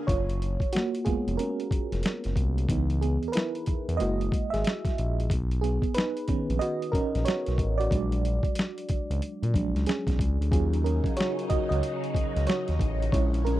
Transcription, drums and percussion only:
0.08 kick, closed hi-hat
0.29 closed hi-hat
0.42 closed hi-hat
0.60 kick, closed hi-hat
0.73 snare, closed hi-hat
0.95 closed hi-hat
1.06 kick, closed hi-hat
1.28 closed hi-hat
1.39 closed hi-hat
1.60 closed hi-hat
1.71 kick, closed hi-hat
1.92 snare, closed hi-hat
2.03 snare, closed hi-hat
2.24 snare, closed hi-hat
2.36 kick, closed hi-hat
2.58 closed hi-hat
2.69 kick, closed hi-hat
2.90 closed hi-hat
3.02 closed hi-hat
3.23 closed hi-hat
3.33 snare, closed hi-hat
3.55 closed hi-hat
3.66 kick, closed hi-hat
3.89 closed hi-hat
4.00 closed hi-hat
4.21 closed hi-hat
4.32 kick, closed hi-hat
4.54 snare, closed hi-hat
4.64 snare, closed hi-hat
4.85 kick, snare, closed hi-hat
4.98 closed hi-hat
5.20 closed hi-hat
5.30 kick, closed hi-hat
5.51 closed hi-hat
5.64 closed hi-hat
5.82 kick, closed hi-hat
5.94 snare, closed hi-hat
6.17 closed hi-hat
6.28 kick, closed hi-hat
6.50 closed hi-hat
6.61 closed hi-hat
6.82 closed hi-hat
6.93 kick, closed hi-hat
7.15 snare, closed hi-hat
7.26 snare, closed hi-hat
7.46 snare, closed hi-hat
7.58 kick, closed hi-hat
7.81 closed hi-hat
7.91 kick, closed hi-hat
8.12 closed hi-hat
8.25 closed hi-hat
8.43 kick, closed hi-hat
8.55 snare, closed hi-hat
8.78 closed hi-hat
8.89 kick, closed hi-hat
9.11 closed hi-hat
9.22 closed hi-hat
9.43 closed hi-hat
9.54 kick, closed hi-hat
9.76 snare, closed hi-hat
9.86 snare, closed hi-hat
10.07 kick, snare, closed hi-hat
10.19 kick, closed hi-hat
10.42 closed hi-hat
10.52 kick, closed hi-hat
10.73 closed hi-hat
10.86 closed hi-hat
11.04 kick, closed hi-hat
11.17 snare, closed hi-hat
11.39 closed hi-hat
11.50 kick, closed hi-hat
11.72 closed hi-hat
11.83 closed hi-hat
12.04 closed hi-hat
12.15 kick, closed hi-hat
12.36 snare, closed hi-hat
12.47 snare, closed hi-hat
12.68 snare, closed hi-hat
12.79 kick, closed hi-hat
13.02 closed hi-hat
13.12 kick, closed hi-hat
13.34 closed hi-hat
13.47 closed hi-hat

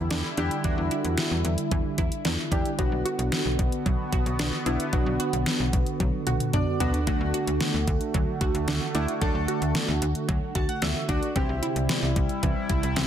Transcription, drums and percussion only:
0.11 snare, closed hi-hat
0.37 closed hi-hat
0.51 closed hi-hat
0.64 kick, closed hi-hat
0.91 closed hi-hat
1.05 closed hi-hat
1.18 snare, closed hi-hat
1.45 closed hi-hat
1.58 closed hi-hat
1.71 kick, closed hi-hat
1.98 kick, closed hi-hat
2.12 closed hi-hat
2.25 snare, closed hi-hat
2.52 kick, closed hi-hat
2.66 closed hi-hat
2.79 kick, closed hi-hat
3.06 closed hi-hat
3.19 closed hi-hat
3.32 snare, closed hi-hat
3.59 kick, closed hi-hat
3.72 closed hi-hat
3.86 kick, closed hi-hat
4.13 kick, closed hi-hat
4.26 closed hi-hat
4.39 snare, closed hi-hat
4.66 closed hi-hat
4.80 closed hi-hat
4.93 kick, closed hi-hat
5.20 closed hi-hat
5.33 closed hi-hat
5.46 snare, closed hi-hat
5.73 kick, closed hi-hat
5.86 closed hi-hat
6.00 kick, closed hi-hat, high tom
6.27 closed hi-hat, mid tom
6.40 closed hi-hat, mid tom
6.53 closed hi-hat, mid tom
6.80 closed hi-hat, floor tom
6.94 closed hi-hat, floor tom
7.07 kick, closed hi-hat
7.34 closed hi-hat
7.47 closed hi-hat
7.61 snare, closed hi-hat
7.88 kick, closed hi-hat
8.01 closed hi-hat
8.14 kick, closed hi-hat
8.41 kick, closed hi-hat
8.55 closed hi-hat
8.68 snare, closed hi-hat
8.95 closed hi-hat
9.08 closed hi-hat
9.22 kick, closed hi-hat
9.48 closed hi-hat
9.62 closed hi-hat
9.75 snare, closed hi-hat
10.02 closed hi-hat
10.15 closed hi-hat
10.29 kick, closed hi-hat
10.55 kick, closed hi-hat
10.69 closed hi-hat
10.82 snare, closed hi-hat
11.09 kick, closed hi-hat
11.23 closed hi-hat
11.36 kick, closed hi-hat
11.63 closed hi-hat
11.76 closed hi-hat
11.89 snare, closed hi-hat
12.16 kick, closed hi-hat
12.29 closed hi-hat
12.43 kick, closed hi-hat
12.70 kick, closed hi-hat
12.83 closed hi-hat
12.96 snare, closed hi-hat

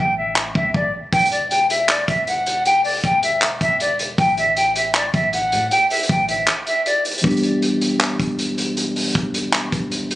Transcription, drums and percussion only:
0.36 clap
0.55 kick
0.74 kick
1.13 kick, closed hi-hat
1.19 closed hi-hat
1.25 closed hi-hat
1.32 closed hi-hat
1.51 closed hi-hat
1.70 closed hi-hat
1.89 clap, closed hi-hat
2.08 kick, closed hi-hat
2.27 closed hi-hat
2.46 closed hi-hat
2.65 closed hi-hat
2.85 open hi-hat
3.04 kick, closed hi-hat
3.23 closed hi-hat
3.42 clap, closed hi-hat
3.61 kick, closed hi-hat
3.80 closed hi-hat
3.99 closed hi-hat
4.18 kick, closed hi-hat
4.37 closed hi-hat
4.57 closed hi-hat
4.76 closed hi-hat
4.95 clap, closed hi-hat
5.14 kick, closed hi-hat
5.33 closed hi-hat
5.52 closed hi-hat
5.71 closed hi-hat
5.90 closed hi-hat, open hi-hat
5.97 closed hi-hat
6.03 closed hi-hat
6.09 kick, closed hi-hat
6.28 closed hi-hat
6.48 clap, closed hi-hat
6.67 closed hi-hat
6.86 closed hi-hat
7.05 closed hi-hat
7.11 closed hi-hat
7.18 closed hi-hat
7.24 kick, closed hi-hat
7.30 closed hi-hat
7.37 closed hi-hat
7.43 closed hi-hat
7.62 closed hi-hat
7.81 closed hi-hat
8.00 clap, closed hi-hat
8.20 kick, closed hi-hat
8.39 closed hi-hat
8.58 closed hi-hat
8.77 closed hi-hat
8.96 open hi-hat
9.15 kick, closed hi-hat
9.34 closed hi-hat
9.53 clap, closed hi-hat
9.72 kick, closed hi-hat
9.92 closed hi-hat
10.11 closed hi-hat

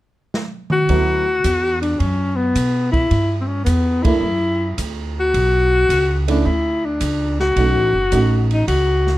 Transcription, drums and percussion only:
0.34 snare
0.70 mid tom
0.89 kick, ride
1.44 kick, hi-hat pedal, ride
1.83 ride
2.00 kick, ride
2.55 kick, hi-hat pedal, ride
2.93 kick, ride
3.11 kick, ride
3.66 kick, hi-hat pedal, ride
4.05 kick, ride
4.78 kick, hi-hat pedal, ride
5.34 kick, ride
5.90 kick, hi-hat pedal, ride
6.28 ride
6.46 kick
7.01 kick, hi-hat pedal, ride
7.40 snare
7.56 kick, ride
8.12 kick, hi-hat pedal, ride
8.51 ride
8.68 kick, ride
9.07 snare

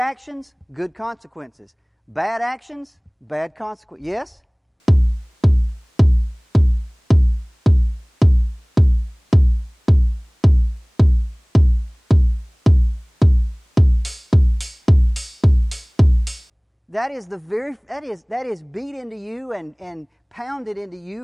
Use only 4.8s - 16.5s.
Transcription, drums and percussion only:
4.88 kick
5.44 kick
5.99 kick
6.55 kick
7.10 kick
7.66 kick
8.22 kick
8.77 kick
9.33 kick
9.88 kick
10.44 kick
10.99 kick
11.55 kick
12.11 kick
12.66 kick
13.22 kick
13.77 kick
14.05 open hi-hat
14.33 kick
14.60 open hi-hat
14.88 kick
15.16 open hi-hat
15.44 kick
15.71 open hi-hat
15.99 kick
16.27 open hi-hat

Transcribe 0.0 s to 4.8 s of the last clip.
actions, good consequences. Bad actions, bad consequences. Yes?